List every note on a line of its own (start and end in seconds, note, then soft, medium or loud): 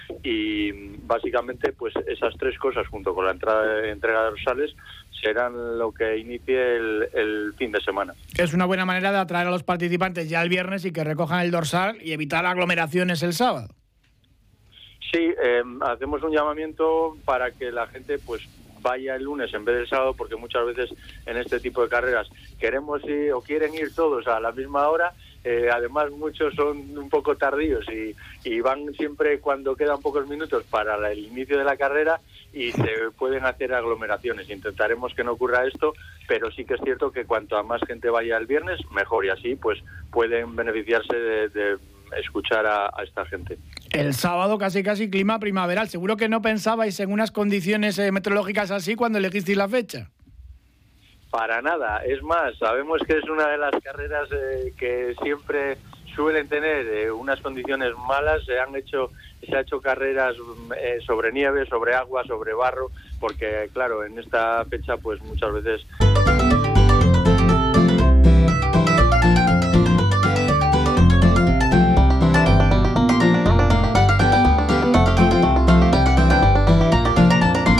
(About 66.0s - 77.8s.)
66.01 66.20 G1 loud
66.01 66.49 G2 loud
66.01 66.14 B4 medium
66.15 66.26 D5 loud
66.26 66.47 B1 medium
66.26 66.39 D3 medium
66.26 66.39 G3 medium
66.26 66.39 B3 medium
66.26 66.38 G4 medium
66.26 66.39 F5 medium
66.39 66.51 B3 medium
66.39 66.50 G4 medium
66.39 66.51 E5 loud
66.50 66.72 A1 medium
66.50 66.74 D3 loud
66.50 66.64 D5 medium
66.64 66.75 G4 medium
66.75 66.97 G1 medium
66.75 66.99 D3 medium
66.75 67.00 G3 medium
66.75 67.00 B3 medium
66.75 67.00 G4 loud
66.75 66.89 B4 medium
66.89 67.00 D5 loud
67.00 67.20 F1 loud
67.00 67.48 F2 medium
67.00 67.14 C5 medium
67.14 67.25 B4 medium
67.25 67.47 G1 medium
67.25 67.49 F3 medium
67.25 67.49 A3 medium
67.25 67.50 C4 medium
67.25 67.50 F4 medium
67.25 67.38 A4 medium
67.38 67.50 G4 medium
67.49 67.71 A1 medium
67.49 67.98 C3 medium
67.49 67.73 A4 medium
67.74 67.96 B1 medium
67.74 67.98 F3 medium
67.74 67.99 A3 medium
67.74 67.99 C4 medium
67.74 67.99 F4 medium
67.74 67.88 D5 medium
67.88 67.98 B4 medium
67.98 68.38 C2 loud
67.98 68.47 C3 medium
67.98 68.07 C5 medium
68.24 68.48 E3 medium
68.24 68.48 G3 medium
68.24 68.49 D4 medium
68.24 68.49 E4 loud
68.48 68.70 C2 medium
68.48 68.97 G2 medium
68.48 68.62 E5 medium
68.62 68.74 G4 medium
68.73 68.95 B1 medium
68.73 68.97 E3 medium
68.73 68.98 G3 medium
68.73 68.98 D4 medium
68.73 68.98 E4 medium
68.73 68.87 C5 medium
68.87 68.98 E5 loud
68.98 69.37 A#1 medium
68.98 69.46 A#2 loud
68.98 69.11 D5 loud
69.12 69.22 F5 medium
69.22 69.47 F3 medium
69.22 69.47 A#3 medium
69.22 69.48 D4 medium
69.22 69.48 F4 medium
69.22 69.36 A5 loud
69.36 69.47 G5 loud
69.47 69.70 A#1 medium
69.47 69.96 F2 medium
69.47 69.61 F5 medium
69.62 69.73 E5 loud
69.73 69.95 A1 medium
69.73 69.97 F3 medium
69.73 69.97 A#3 medium
69.73 69.97 D4 medium
69.73 69.98 F4 medium
69.73 69.85 D5 medium
69.86 69.97 C5 loud
69.98 70.36 G1 medium
69.98 70.46 G2 medium
69.98 70.11 B4 medium
70.11 70.23 D5 loud
70.23 70.47 D3 medium
70.23 70.47 G3 medium
70.23 70.47 B3 medium
70.23 70.48 G4 medium
70.23 70.36 F5 loud
70.36 70.47 E5 loud
70.48 70.86 D2 medium
70.48 70.71 D3 medium
70.48 70.61 D5 medium
70.61 70.72 G4 medium
70.72 70.96 D3 medium
70.72 70.96 G3 medium
70.72 70.97 B3 loud
70.72 70.97 G4 loud
70.72 70.85 B4 medium
70.86 70.97 D5 loud
70.97 71.36 F1 loud
70.97 71.45 F2 loud
70.97 71.09 C5 medium
71.10 71.21 C#5 loud
71.21 71.35 F3 medium
71.21 71.35 A3 medium
71.21 71.35 C4 medium
71.21 71.34 F4 medium
71.21 71.35 D5 medium
71.35 71.47 C4 soft
71.35 71.46 F4 medium
71.35 71.59 F5 loud
71.47 71.68 A1 medium
71.47 71.94 C3 medium
71.60 71.71 A5 loud
71.71 71.93 B1 medium
71.71 71.95 F3 medium
71.71 71.96 A3 loud
71.71 71.96 C4 medium
71.71 71.96 F4 medium
71.71 72.07 G5 medium
71.96 72.35 C2 loud
71.96 72.44 C3 medium
71.96 72.32 G3 medium
72.10 72.44 G4 medium
72.21 72.45 E3 medium
72.21 72.45 G3 medium
72.21 72.57 C4 medium
72.21 72.45 D4 medium
72.21 72.46 E4 medium
72.34 72.60 D4 medium
72.34 72.46 A5 loud
72.46 72.84 G1 medium
72.46 72.70 C3 medium
72.46 72.70 G3 medium
72.46 72.82 G5 medium
72.60 72.94 D4 medium
72.71 72.95 B2 medium
72.71 72.96 G3 medium
72.84 72.96 G4 medium
72.96 73.34 A#1 loud
72.96 73.44 A#2 medium
72.96 73.32 A#3 medium
73.09 73.43 G4 medium
73.09 73.20 C6 loud
73.20 73.44 F3 medium
73.20 73.45 A#3 medium
73.20 73.33 D4 medium
73.20 73.45 D4 medium
73.20 73.45 F4 medium
73.20 73.56 A#5 medium
73.34 73.58 D4 medium
73.46 73.84 F1 medium
73.46 73.69 A#2 loud
73.46 73.51 G#3 medium
73.51 73.69 A#3 medium
73.59 73.93 D4 medium
73.70 73.94 A2 medium
73.70 73.95 A#3 medium
73.70 73.93 F5 medium
73.84 73.95 G4 medium
73.95 74.33 G1 loud
73.95 74.43 G2 medium
73.95 74.31 G3 medium
73.95 74.08 F#5 loud
74.09 74.43 G4 medium
74.09 74.19 F5 medium
74.19 74.33 D3 medium
74.19 74.33 G3 medium
74.19 74.33 B3 medium
74.19 74.55 D4 medium
74.19 74.31 G4 medium
74.19 74.31 G5 medium
74.32 74.67 G3 medium
74.32 74.45 B3 medium
74.32 74.44 G4 medium
74.32 74.56 G5 loud
74.45 74.83 D2 medium
74.45 74.67 D3 loud
74.45 74.80 B3 medium
74.58 74.92 D4 medium
74.69 74.82 D3 medium
74.69 74.82 G3 loud
74.69 74.83 B3 loud
74.69 74.94 G4 medium
74.69 74.81 G4 loud
74.69 74.92 F5 medium
74.82 74.94 B3 medium
74.82 74.94 G4 medium
74.94 75.33 F1 medium
74.94 75.41 F2 medium
74.94 75.30 A3 medium
74.94 75.05 F#5 loud
75.06 75.41 G4 medium
75.06 75.16 F5 medium
75.17 75.31 F3 medium
75.17 75.32 A3 loud
75.17 75.54 C4 medium
75.17 75.32 C4 medium
75.17 75.30 F4 medium
75.17 75.30 G5 loud
75.31 75.44 C4 medium
75.31 75.43 F4 medium
75.31 75.55 F4 medium
75.31 75.55 G5 loud
75.42 75.82 C2 medium
75.42 75.90 C3 loud
75.42 75.67 A3 medium
75.56 75.91 F4 medium
75.67 75.92 F3 medium
75.67 75.92 A3 medium
75.67 75.93 A3 medium
75.67 75.92 C4 medium
75.67 75.92 F4 medium
75.67 75.92 F5 medium
75.82 75.93 G4 medium
75.93 76.31 C2 medium
75.93 76.40 C3 loud
75.93 76.29 G3 medium
75.93 76.05 G5 loud
76.06 76.40 G4 medium
76.06 76.17 F#5 medium
76.17 76.30 E3 medium
76.17 76.31 G3 medium
76.17 76.53 C4 medium
76.17 76.31 D4 medium
76.17 76.29 E4 medium
76.17 76.29 G5 medium
76.30 76.55 D4 medium
76.30 76.43 D4 medium
76.30 76.42 E4 medium
76.30 76.54 G5 loud
76.42 76.80 G1 medium
76.42 76.90 G2 medium
76.42 76.66 G3 medium
76.55 76.90 D4 medium
76.67 76.91 E3 medium
76.67 76.92 G3 medium
76.67 76.91 G3 medium
76.67 76.92 D4 medium
76.67 76.92 E4 loud
76.81 76.92 G4 medium
76.92 77.12 A#1 loud
76.92 77.40 A#2 medium
76.92 77.28 A#3 medium
76.92 77.05 A#5 loud
77.05 77.39 G4 medium
77.05 77.16 D5 medium
77.16 77.38 C2 loud
77.16 77.41 F3 medium
77.16 77.41 A#3 medium
77.16 77.29 D4 medium
77.16 77.41 D4 medium
77.16 77.41 F4 loud
77.16 77.30 F5 medium
77.30 77.54 D4 medium
77.30 77.41 A#5 loud
77.41 77.63 A#1 medium
77.41 77.79 F2 medium
77.41 77.65 A#3 medium
77.41 77.54 A5 medium
77.55 77.79 D4 medium
77.55 77.66 A#5 loud
77.66 77.79 A1 loud
77.66 77.79 F3 medium
77.66 77.79 A#3 medium
77.66 77.79 D4 medium
77.66 77.79 F4 loud
77.66 77.77 C6 medium